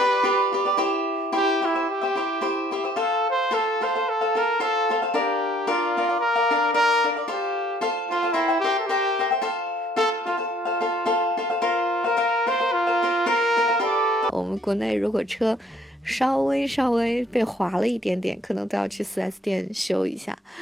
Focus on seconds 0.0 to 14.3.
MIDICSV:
0, 0, Header, 1, 3, 480
1, 0, Start_track
1, 0, Key_signature, -1, "major"
1, 0, Tempo, 545951
1, 686, Time_signature, 4, 2, 24, 8
1, 4047, Tempo, 536673
1, 8847, Tempo, 545951
1, 12649, End_track
2, 0, Start_track
2, 0, Title_t, "Cavaquinho"
2, 0, Program_c, 0, 24
2, 0, Note_on_c, 0, 65, 62
2, 0, Note_on_c, 0, 67, 59
2, 6, Note_on_c, 0, 71, 61
2, 7, Note_on_c, 0, 74, 66
2, 196, Note_off_c, 0, 65, 0
2, 202, Note_off_c, 0, 67, 0
2, 202, Note_off_c, 0, 71, 0
2, 206, Note_on_c, 0, 65, 68
2, 211, Note_off_c, 0, 74, 0
2, 212, Note_on_c, 0, 71, 76
2, 213, Note_on_c, 0, 67, 76
2, 221, Note_on_c, 0, 74, 81
2, 451, Note_off_c, 0, 65, 0
2, 462, Note_on_c, 0, 65, 58
2, 463, Note_off_c, 0, 71, 0
2, 464, Note_off_c, 0, 67, 0
2, 471, Note_off_c, 0, 74, 0
2, 474, Note_on_c, 0, 71, 59
2, 475, Note_on_c, 0, 67, 59
2, 481, Note_on_c, 0, 74, 67
2, 563, Note_off_c, 0, 74, 0
2, 570, Note_off_c, 0, 71, 0
2, 573, Note_on_c, 0, 74, 55
2, 574, Note_off_c, 0, 65, 0
2, 577, Note_off_c, 0, 67, 0
2, 581, Note_on_c, 0, 71, 43
2, 588, Note_on_c, 0, 67, 45
2, 674, Note_off_c, 0, 67, 0
2, 680, Note_on_c, 0, 64, 73
2, 684, Note_off_c, 0, 74, 0
2, 685, Note_off_c, 0, 71, 0
2, 685, Note_on_c, 0, 67, 87
2, 689, Note_on_c, 0, 72, 77
2, 691, Note_on_c, 0, 76, 80
2, 1154, Note_off_c, 0, 64, 0
2, 1154, Note_off_c, 0, 67, 0
2, 1162, Note_off_c, 0, 76, 0
2, 1164, Note_off_c, 0, 72, 0
2, 1164, Note_on_c, 0, 64, 62
2, 1165, Note_on_c, 0, 67, 71
2, 1167, Note_on_c, 0, 72, 80
2, 1173, Note_on_c, 0, 76, 71
2, 1408, Note_off_c, 0, 64, 0
2, 1414, Note_off_c, 0, 67, 0
2, 1415, Note_off_c, 0, 76, 0
2, 1418, Note_on_c, 0, 64, 38
2, 1420, Note_off_c, 0, 72, 0
2, 1424, Note_on_c, 0, 67, 51
2, 1426, Note_on_c, 0, 76, 56
2, 1431, Note_on_c, 0, 72, 47
2, 1527, Note_off_c, 0, 76, 0
2, 1533, Note_off_c, 0, 64, 0
2, 1534, Note_off_c, 0, 72, 0
2, 1536, Note_off_c, 0, 67, 0
2, 1538, Note_on_c, 0, 76, 37
2, 1544, Note_on_c, 0, 72, 41
2, 1546, Note_on_c, 0, 67, 34
2, 1760, Note_off_c, 0, 76, 0
2, 1771, Note_on_c, 0, 76, 50
2, 1774, Note_off_c, 0, 72, 0
2, 1778, Note_off_c, 0, 67, 0
2, 1785, Note_on_c, 0, 72, 42
2, 1788, Note_on_c, 0, 67, 45
2, 1893, Note_off_c, 0, 67, 0
2, 1894, Note_on_c, 0, 64, 54
2, 1899, Note_off_c, 0, 72, 0
2, 1904, Note_on_c, 0, 67, 48
2, 1905, Note_off_c, 0, 76, 0
2, 1909, Note_on_c, 0, 72, 58
2, 1914, Note_on_c, 0, 76, 66
2, 2109, Note_off_c, 0, 64, 0
2, 2114, Note_off_c, 0, 67, 0
2, 2117, Note_off_c, 0, 72, 0
2, 2120, Note_on_c, 0, 64, 60
2, 2122, Note_off_c, 0, 76, 0
2, 2125, Note_on_c, 0, 67, 62
2, 2128, Note_on_c, 0, 72, 73
2, 2132, Note_on_c, 0, 76, 68
2, 2374, Note_off_c, 0, 64, 0
2, 2381, Note_off_c, 0, 67, 0
2, 2382, Note_off_c, 0, 72, 0
2, 2385, Note_on_c, 0, 64, 49
2, 2392, Note_off_c, 0, 76, 0
2, 2392, Note_on_c, 0, 67, 54
2, 2393, Note_on_c, 0, 72, 58
2, 2402, Note_on_c, 0, 76, 60
2, 2484, Note_off_c, 0, 76, 0
2, 2493, Note_off_c, 0, 72, 0
2, 2494, Note_on_c, 0, 76, 36
2, 2495, Note_off_c, 0, 67, 0
2, 2496, Note_off_c, 0, 64, 0
2, 2503, Note_on_c, 0, 72, 38
2, 2505, Note_on_c, 0, 67, 34
2, 2599, Note_off_c, 0, 72, 0
2, 2603, Note_on_c, 0, 65, 63
2, 2605, Note_off_c, 0, 67, 0
2, 2605, Note_off_c, 0, 76, 0
2, 2608, Note_on_c, 0, 77, 64
2, 2609, Note_on_c, 0, 69, 62
2, 2610, Note_on_c, 0, 72, 67
2, 3081, Note_off_c, 0, 65, 0
2, 3082, Note_off_c, 0, 69, 0
2, 3085, Note_on_c, 0, 65, 67
2, 3087, Note_off_c, 0, 72, 0
2, 3092, Note_on_c, 0, 69, 69
2, 3093, Note_off_c, 0, 77, 0
2, 3096, Note_on_c, 0, 77, 70
2, 3097, Note_on_c, 0, 72, 72
2, 3339, Note_off_c, 0, 65, 0
2, 3344, Note_off_c, 0, 69, 0
2, 3349, Note_off_c, 0, 72, 0
2, 3350, Note_on_c, 0, 65, 46
2, 3354, Note_off_c, 0, 77, 0
2, 3355, Note_on_c, 0, 69, 47
2, 3359, Note_on_c, 0, 72, 47
2, 3367, Note_on_c, 0, 77, 57
2, 3460, Note_off_c, 0, 65, 0
2, 3462, Note_off_c, 0, 69, 0
2, 3463, Note_off_c, 0, 77, 0
2, 3464, Note_off_c, 0, 72, 0
2, 3474, Note_on_c, 0, 77, 42
2, 3477, Note_on_c, 0, 72, 35
2, 3485, Note_on_c, 0, 69, 34
2, 3691, Note_off_c, 0, 77, 0
2, 3693, Note_off_c, 0, 72, 0
2, 3700, Note_off_c, 0, 69, 0
2, 3701, Note_on_c, 0, 77, 47
2, 3703, Note_on_c, 0, 72, 44
2, 3711, Note_on_c, 0, 69, 44
2, 3824, Note_off_c, 0, 69, 0
2, 3826, Note_on_c, 0, 65, 53
2, 3830, Note_off_c, 0, 72, 0
2, 3831, Note_off_c, 0, 77, 0
2, 3835, Note_on_c, 0, 69, 64
2, 3840, Note_on_c, 0, 72, 56
2, 3842, Note_on_c, 0, 77, 49
2, 4034, Note_off_c, 0, 65, 0
2, 4039, Note_off_c, 0, 72, 0
2, 4040, Note_off_c, 0, 69, 0
2, 4041, Note_off_c, 0, 77, 0
2, 4044, Note_on_c, 0, 65, 69
2, 4050, Note_on_c, 0, 72, 71
2, 4051, Note_on_c, 0, 69, 77
2, 4052, Note_on_c, 0, 77, 76
2, 4303, Note_off_c, 0, 65, 0
2, 4310, Note_off_c, 0, 69, 0
2, 4312, Note_off_c, 0, 72, 0
2, 4313, Note_off_c, 0, 77, 0
2, 4314, Note_on_c, 0, 65, 60
2, 4321, Note_on_c, 0, 69, 46
2, 4322, Note_on_c, 0, 72, 54
2, 4326, Note_on_c, 0, 77, 55
2, 4409, Note_off_c, 0, 77, 0
2, 4416, Note_off_c, 0, 72, 0
2, 4420, Note_on_c, 0, 77, 44
2, 4422, Note_off_c, 0, 65, 0
2, 4426, Note_off_c, 0, 69, 0
2, 4427, Note_on_c, 0, 72, 36
2, 4436, Note_on_c, 0, 69, 39
2, 4525, Note_off_c, 0, 69, 0
2, 4525, Note_on_c, 0, 62, 71
2, 4528, Note_off_c, 0, 77, 0
2, 4529, Note_on_c, 0, 70, 65
2, 4531, Note_off_c, 0, 72, 0
2, 4535, Note_on_c, 0, 74, 69
2, 4538, Note_on_c, 0, 77, 75
2, 4993, Note_off_c, 0, 62, 0
2, 4993, Note_off_c, 0, 70, 0
2, 4995, Note_off_c, 0, 74, 0
2, 5003, Note_on_c, 0, 62, 64
2, 5003, Note_on_c, 0, 70, 77
2, 5005, Note_off_c, 0, 77, 0
2, 5005, Note_on_c, 0, 74, 79
2, 5008, Note_on_c, 0, 77, 78
2, 5259, Note_off_c, 0, 62, 0
2, 5267, Note_off_c, 0, 70, 0
2, 5267, Note_off_c, 0, 77, 0
2, 5268, Note_off_c, 0, 74, 0
2, 5270, Note_on_c, 0, 62, 44
2, 5277, Note_on_c, 0, 70, 55
2, 5278, Note_on_c, 0, 74, 48
2, 5278, Note_on_c, 0, 77, 54
2, 5365, Note_off_c, 0, 77, 0
2, 5370, Note_off_c, 0, 74, 0
2, 5371, Note_off_c, 0, 70, 0
2, 5375, Note_on_c, 0, 77, 38
2, 5378, Note_off_c, 0, 62, 0
2, 5381, Note_on_c, 0, 74, 36
2, 5382, Note_on_c, 0, 70, 36
2, 5604, Note_off_c, 0, 77, 0
2, 5610, Note_off_c, 0, 74, 0
2, 5615, Note_on_c, 0, 77, 55
2, 5616, Note_off_c, 0, 70, 0
2, 5621, Note_on_c, 0, 74, 41
2, 5627, Note_on_c, 0, 70, 41
2, 5740, Note_off_c, 0, 70, 0
2, 5742, Note_off_c, 0, 74, 0
2, 5746, Note_off_c, 0, 77, 0
2, 5748, Note_on_c, 0, 62, 56
2, 5750, Note_on_c, 0, 70, 50
2, 5752, Note_on_c, 0, 74, 57
2, 5758, Note_on_c, 0, 77, 68
2, 5951, Note_off_c, 0, 62, 0
2, 5952, Note_off_c, 0, 70, 0
2, 5952, Note_off_c, 0, 74, 0
2, 5954, Note_off_c, 0, 77, 0
2, 5962, Note_on_c, 0, 62, 62
2, 5963, Note_on_c, 0, 70, 70
2, 5963, Note_on_c, 0, 74, 76
2, 5964, Note_on_c, 0, 77, 80
2, 6216, Note_off_c, 0, 62, 0
2, 6218, Note_off_c, 0, 70, 0
2, 6225, Note_off_c, 0, 74, 0
2, 6225, Note_off_c, 0, 77, 0
2, 6227, Note_on_c, 0, 62, 60
2, 6228, Note_on_c, 0, 70, 58
2, 6234, Note_on_c, 0, 74, 53
2, 6236, Note_on_c, 0, 77, 48
2, 6325, Note_off_c, 0, 77, 0
2, 6330, Note_off_c, 0, 74, 0
2, 6332, Note_off_c, 0, 70, 0
2, 6335, Note_off_c, 0, 62, 0
2, 6335, Note_on_c, 0, 77, 38
2, 6341, Note_on_c, 0, 74, 41
2, 6343, Note_on_c, 0, 70, 34
2, 6434, Note_off_c, 0, 77, 0
2, 6438, Note_on_c, 0, 65, 73
2, 6439, Note_off_c, 0, 70, 0
2, 6442, Note_on_c, 0, 69, 70
2, 6444, Note_on_c, 0, 77, 74
2, 6447, Note_off_c, 0, 74, 0
2, 6450, Note_on_c, 0, 72, 72
2, 6905, Note_off_c, 0, 65, 0
2, 6907, Note_off_c, 0, 69, 0
2, 6916, Note_off_c, 0, 77, 0
2, 6916, Note_on_c, 0, 65, 65
2, 6917, Note_on_c, 0, 69, 73
2, 6919, Note_off_c, 0, 72, 0
2, 6923, Note_on_c, 0, 72, 90
2, 6927, Note_on_c, 0, 77, 86
2, 7172, Note_off_c, 0, 65, 0
2, 7181, Note_off_c, 0, 69, 0
2, 7181, Note_off_c, 0, 72, 0
2, 7182, Note_on_c, 0, 65, 46
2, 7183, Note_off_c, 0, 77, 0
2, 7191, Note_on_c, 0, 69, 51
2, 7192, Note_on_c, 0, 72, 64
2, 7194, Note_on_c, 0, 77, 54
2, 7279, Note_off_c, 0, 77, 0
2, 7289, Note_off_c, 0, 69, 0
2, 7289, Note_off_c, 0, 72, 0
2, 7290, Note_on_c, 0, 77, 49
2, 7292, Note_off_c, 0, 65, 0
2, 7299, Note_on_c, 0, 72, 38
2, 7300, Note_on_c, 0, 69, 33
2, 7379, Note_off_c, 0, 72, 0
2, 7384, Note_on_c, 0, 70, 67
2, 7386, Note_off_c, 0, 69, 0
2, 7389, Note_on_c, 0, 76, 75
2, 7390, Note_on_c, 0, 72, 70
2, 7392, Note_off_c, 0, 77, 0
2, 7396, Note_on_c, 0, 79, 66
2, 7503, Note_off_c, 0, 79, 0
2, 7514, Note_off_c, 0, 76, 0
2, 7514, Note_on_c, 0, 79, 53
2, 7520, Note_off_c, 0, 72, 0
2, 7523, Note_off_c, 0, 70, 0
2, 7525, Note_on_c, 0, 76, 47
2, 7530, Note_on_c, 0, 72, 43
2, 7651, Note_off_c, 0, 72, 0
2, 7654, Note_off_c, 0, 79, 0
2, 7659, Note_off_c, 0, 76, 0
2, 7659, Note_on_c, 0, 70, 54
2, 7661, Note_on_c, 0, 72, 55
2, 7668, Note_on_c, 0, 76, 62
2, 7674, Note_on_c, 0, 79, 59
2, 7873, Note_off_c, 0, 70, 0
2, 7879, Note_off_c, 0, 72, 0
2, 7884, Note_off_c, 0, 79, 0
2, 7884, Note_on_c, 0, 70, 72
2, 7885, Note_off_c, 0, 76, 0
2, 7890, Note_on_c, 0, 72, 63
2, 7895, Note_on_c, 0, 79, 87
2, 7897, Note_on_c, 0, 76, 74
2, 8141, Note_off_c, 0, 70, 0
2, 8147, Note_off_c, 0, 72, 0
2, 8151, Note_on_c, 0, 70, 51
2, 8152, Note_off_c, 0, 79, 0
2, 8153, Note_off_c, 0, 76, 0
2, 8158, Note_on_c, 0, 72, 49
2, 8164, Note_on_c, 0, 76, 56
2, 8165, Note_on_c, 0, 79, 55
2, 8243, Note_off_c, 0, 79, 0
2, 8254, Note_off_c, 0, 76, 0
2, 8254, Note_on_c, 0, 79, 43
2, 8256, Note_off_c, 0, 72, 0
2, 8258, Note_off_c, 0, 70, 0
2, 8265, Note_on_c, 0, 76, 38
2, 8267, Note_on_c, 0, 72, 41
2, 8349, Note_off_c, 0, 72, 0
2, 8351, Note_on_c, 0, 65, 79
2, 8356, Note_off_c, 0, 76, 0
2, 8356, Note_on_c, 0, 69, 85
2, 8359, Note_on_c, 0, 72, 77
2, 8362, Note_off_c, 0, 79, 0
2, 8366, Note_on_c, 0, 77, 77
2, 8838, Note_off_c, 0, 65, 0
2, 8838, Note_off_c, 0, 69, 0
2, 8842, Note_on_c, 0, 65, 75
2, 8845, Note_off_c, 0, 72, 0
2, 8845, Note_off_c, 0, 77, 0
2, 8848, Note_on_c, 0, 72, 73
2, 8849, Note_on_c, 0, 69, 57
2, 8849, Note_on_c, 0, 77, 70
2, 9093, Note_off_c, 0, 65, 0
2, 9097, Note_off_c, 0, 69, 0
2, 9101, Note_off_c, 0, 72, 0
2, 9104, Note_on_c, 0, 65, 42
2, 9106, Note_off_c, 0, 77, 0
2, 9107, Note_on_c, 0, 69, 54
2, 9112, Note_on_c, 0, 72, 44
2, 9117, Note_on_c, 0, 77, 47
2, 9192, Note_off_c, 0, 77, 0
2, 9199, Note_off_c, 0, 72, 0
2, 9203, Note_on_c, 0, 77, 42
2, 9210, Note_off_c, 0, 69, 0
2, 9210, Note_on_c, 0, 72, 38
2, 9215, Note_off_c, 0, 65, 0
2, 9221, Note_on_c, 0, 69, 35
2, 9437, Note_off_c, 0, 77, 0
2, 9447, Note_off_c, 0, 72, 0
2, 9448, Note_on_c, 0, 77, 48
2, 9449, Note_off_c, 0, 69, 0
2, 9457, Note_on_c, 0, 72, 45
2, 9459, Note_on_c, 0, 69, 42
2, 9575, Note_off_c, 0, 69, 0
2, 9581, Note_off_c, 0, 72, 0
2, 9581, Note_on_c, 0, 65, 49
2, 9582, Note_off_c, 0, 77, 0
2, 9586, Note_on_c, 0, 69, 53
2, 9592, Note_on_c, 0, 72, 52
2, 9593, Note_on_c, 0, 77, 62
2, 9791, Note_off_c, 0, 65, 0
2, 9797, Note_off_c, 0, 72, 0
2, 9797, Note_off_c, 0, 77, 0
2, 9798, Note_off_c, 0, 69, 0
2, 9801, Note_on_c, 0, 65, 57
2, 9807, Note_on_c, 0, 77, 77
2, 9808, Note_on_c, 0, 69, 68
2, 9808, Note_on_c, 0, 72, 72
2, 10071, Note_off_c, 0, 65, 0
2, 10071, Note_off_c, 0, 69, 0
2, 10078, Note_off_c, 0, 77, 0
2, 10079, Note_off_c, 0, 72, 0
2, 10081, Note_on_c, 0, 65, 52
2, 10081, Note_on_c, 0, 69, 46
2, 10090, Note_on_c, 0, 72, 52
2, 10095, Note_on_c, 0, 77, 58
2, 10180, Note_off_c, 0, 77, 0
2, 10185, Note_off_c, 0, 72, 0
2, 10190, Note_on_c, 0, 77, 42
2, 10192, Note_off_c, 0, 65, 0
2, 10192, Note_off_c, 0, 69, 0
2, 10195, Note_on_c, 0, 72, 35
2, 10201, Note_on_c, 0, 69, 36
2, 10288, Note_off_c, 0, 77, 0
2, 10289, Note_off_c, 0, 72, 0
2, 10292, Note_off_c, 0, 69, 0
2, 10294, Note_on_c, 0, 65, 66
2, 10296, Note_on_c, 0, 70, 60
2, 10298, Note_on_c, 0, 77, 77
2, 10299, Note_on_c, 0, 72, 69
2, 10658, Note_off_c, 0, 77, 0
2, 10666, Note_off_c, 0, 72, 0
2, 10669, Note_on_c, 0, 77, 48
2, 10670, Note_off_c, 0, 65, 0
2, 10671, Note_off_c, 0, 70, 0
2, 10677, Note_on_c, 0, 72, 46
2, 10688, Note_on_c, 0, 70, 42
2, 10770, Note_off_c, 0, 70, 0
2, 10776, Note_off_c, 0, 72, 0
2, 10778, Note_off_c, 0, 77, 0
2, 10779, Note_on_c, 0, 65, 65
2, 10780, Note_on_c, 0, 70, 68
2, 10786, Note_on_c, 0, 72, 64
2, 10788, Note_on_c, 0, 77, 81
2, 11030, Note_off_c, 0, 65, 0
2, 11038, Note_off_c, 0, 70, 0
2, 11039, Note_off_c, 0, 72, 0
2, 11041, Note_on_c, 0, 65, 52
2, 11042, Note_off_c, 0, 77, 0
2, 11048, Note_on_c, 0, 70, 50
2, 11049, Note_on_c, 0, 72, 49
2, 11053, Note_on_c, 0, 77, 53
2, 11147, Note_off_c, 0, 77, 0
2, 11152, Note_off_c, 0, 65, 0
2, 11153, Note_off_c, 0, 72, 0
2, 11156, Note_off_c, 0, 70, 0
2, 11157, Note_on_c, 0, 77, 40
2, 11164, Note_on_c, 0, 72, 39
2, 11168, Note_on_c, 0, 70, 38
2, 11385, Note_off_c, 0, 77, 0
2, 11386, Note_off_c, 0, 72, 0
2, 11395, Note_on_c, 0, 77, 49
2, 11397, Note_on_c, 0, 72, 49
2, 11401, Note_off_c, 0, 70, 0
2, 11410, Note_on_c, 0, 70, 41
2, 11525, Note_off_c, 0, 77, 0
2, 11526, Note_off_c, 0, 72, 0
2, 11527, Note_off_c, 0, 70, 0
2, 11533, Note_on_c, 0, 65, 55
2, 11537, Note_on_c, 0, 70, 57
2, 11544, Note_on_c, 0, 72, 64
2, 11544, Note_on_c, 0, 77, 68
2, 11730, Note_off_c, 0, 65, 0
2, 11734, Note_off_c, 0, 70, 0
2, 11734, Note_off_c, 0, 72, 0
2, 11741, Note_off_c, 0, 77, 0
2, 11741, Note_on_c, 0, 65, 68
2, 11744, Note_on_c, 0, 70, 86
2, 11745, Note_on_c, 0, 72, 65
2, 11751, Note_on_c, 0, 77, 81
2, 12000, Note_off_c, 0, 65, 0
2, 12002, Note_off_c, 0, 70, 0
2, 12002, Note_off_c, 0, 72, 0
2, 12005, Note_off_c, 0, 77, 0
2, 12012, Note_on_c, 0, 65, 61
2, 12018, Note_on_c, 0, 72, 53
2, 12019, Note_on_c, 0, 70, 51
2, 12023, Note_on_c, 0, 77, 61
2, 12099, Note_off_c, 0, 77, 0
2, 12106, Note_off_c, 0, 72, 0
2, 12110, Note_on_c, 0, 77, 52
2, 12113, Note_off_c, 0, 70, 0
2, 12114, Note_off_c, 0, 65, 0
2, 12117, Note_on_c, 0, 72, 41
2, 12124, Note_on_c, 0, 70, 39
2, 12210, Note_off_c, 0, 70, 0
2, 12210, Note_on_c, 0, 65, 72
2, 12213, Note_off_c, 0, 72, 0
2, 12213, Note_on_c, 0, 67, 68
2, 12216, Note_off_c, 0, 77, 0
2, 12216, Note_on_c, 0, 71, 68
2, 12223, Note_on_c, 0, 74, 76
2, 12577, Note_off_c, 0, 65, 0
2, 12578, Note_off_c, 0, 67, 0
2, 12579, Note_off_c, 0, 74, 0
2, 12580, Note_off_c, 0, 71, 0
2, 12589, Note_on_c, 0, 74, 61
2, 12595, Note_on_c, 0, 71, 43
2, 12601, Note_on_c, 0, 67, 45
2, 12649, Note_off_c, 0, 67, 0
2, 12649, Note_off_c, 0, 71, 0
2, 12649, Note_off_c, 0, 74, 0
2, 12649, End_track
3, 0, Start_track
3, 0, Title_t, "Trumpet"
3, 0, Program_c, 1, 56
3, 0, Note_on_c, 1, 71, 90
3, 438, Note_off_c, 1, 71, 0
3, 1198, Note_on_c, 1, 67, 101
3, 1453, Note_on_c, 1, 64, 80
3, 1466, Note_off_c, 1, 67, 0
3, 1659, Note_off_c, 1, 64, 0
3, 1674, Note_on_c, 1, 67, 74
3, 2367, Note_off_c, 1, 67, 0
3, 2637, Note_on_c, 1, 69, 79
3, 2868, Note_off_c, 1, 69, 0
3, 2907, Note_on_c, 1, 72, 90
3, 3111, Note_on_c, 1, 69, 85
3, 3124, Note_off_c, 1, 72, 0
3, 3370, Note_on_c, 1, 72, 75
3, 3383, Note_off_c, 1, 69, 0
3, 3597, Note_on_c, 1, 69, 83
3, 3610, Note_off_c, 1, 72, 0
3, 3849, Note_on_c, 1, 70, 92
3, 3862, Note_off_c, 1, 69, 0
3, 4056, Note_off_c, 1, 70, 0
3, 4065, Note_on_c, 1, 69, 89
3, 4404, Note_off_c, 1, 69, 0
3, 4554, Note_on_c, 1, 67, 76
3, 5020, Note_on_c, 1, 65, 80
3, 5033, Note_off_c, 1, 67, 0
3, 5470, Note_off_c, 1, 65, 0
3, 5475, Note_on_c, 1, 70, 84
3, 5925, Note_off_c, 1, 70, 0
3, 5954, Note_on_c, 1, 70, 102
3, 6303, Note_off_c, 1, 70, 0
3, 6475, Note_on_c, 1, 67, 72
3, 6911, Note_off_c, 1, 67, 0
3, 7180, Note_on_c, 1, 65, 79
3, 7375, Note_on_c, 1, 64, 79
3, 7389, Note_off_c, 1, 65, 0
3, 7616, Note_off_c, 1, 64, 0
3, 7621, Note_on_c, 1, 67, 92
3, 7789, Note_off_c, 1, 67, 0
3, 7795, Note_on_c, 1, 69, 55
3, 7857, Note_on_c, 1, 67, 89
3, 7870, Note_off_c, 1, 69, 0
3, 8243, Note_off_c, 1, 67, 0
3, 8845, Note_on_c, 1, 69, 94
3, 8962, Note_off_c, 1, 69, 0
3, 9092, Note_on_c, 1, 65, 71
3, 9194, Note_off_c, 1, 65, 0
3, 9330, Note_on_c, 1, 65, 62
3, 10049, Note_off_c, 1, 65, 0
3, 10305, Note_on_c, 1, 65, 81
3, 10682, Note_on_c, 1, 70, 96
3, 10695, Note_off_c, 1, 65, 0
3, 11055, Note_on_c, 1, 72, 84
3, 11068, Note_off_c, 1, 70, 0
3, 11270, Note_on_c, 1, 65, 85
3, 11284, Note_off_c, 1, 72, 0
3, 11757, Note_on_c, 1, 70, 96
3, 11771, Note_off_c, 1, 65, 0
3, 12224, Note_off_c, 1, 70, 0
3, 12236, Note_on_c, 1, 69, 81
3, 12649, Note_off_c, 1, 69, 0
3, 12649, End_track
0, 0, End_of_file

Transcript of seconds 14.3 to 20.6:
我们国内如果车 稍微稍微被划了一点点，可能都要去 4S 店修一下。